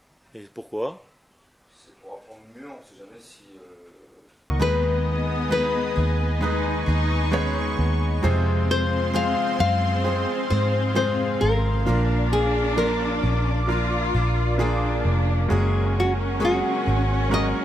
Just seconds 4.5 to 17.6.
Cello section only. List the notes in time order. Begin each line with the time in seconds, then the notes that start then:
4.60 B3
6.42 D#4
6.88 D#4
7.32 C#4
7.78 B3
8.23 C4
11.87 D4
13.69 F4
14.59 D4
15.51 C#4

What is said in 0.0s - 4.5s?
Et pourquoi C'est pour apprendre mieux, on sait jamais si.